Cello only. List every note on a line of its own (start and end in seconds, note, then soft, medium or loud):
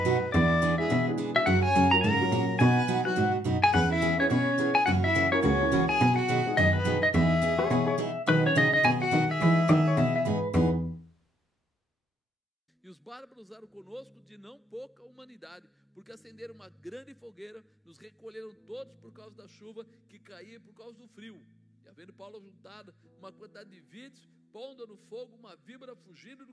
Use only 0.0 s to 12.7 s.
0.00 0.23 F#2 medium
0.35 0.80 E2 medium
0.91 1.36 B2 medium
1.47 1.70 F#2 medium
1.75 2.00 F#2 medium
2.04 2.28 G#2 medium
2.32 2.56 A#2 medium
2.61 3.06 B2 medium
3.18 3.42 G#2 medium
3.46 3.70 F#2 medium
3.74 4.19 E2 medium
4.31 4.76 B2 medium
4.88 5.33 F#2 medium
5.45 5.90 C#2 medium
6.01 6.46 B2 medium
6.58 7.03 F#2 medium
7.15 7.60 E2 medium
7.71 8.16 B2 medium
8.28 8.55 D#3 medium
8.57 8.84 C#3 medium
8.85 9.12 B2 medium
9.13 9.40 D#3 medium
9.41 9.69 E3 medium
9.69 9.97 D#3 loud
9.97 10.25 B2 medium
10.27 10.54 G#2 medium
10.54 10.70 E2 loud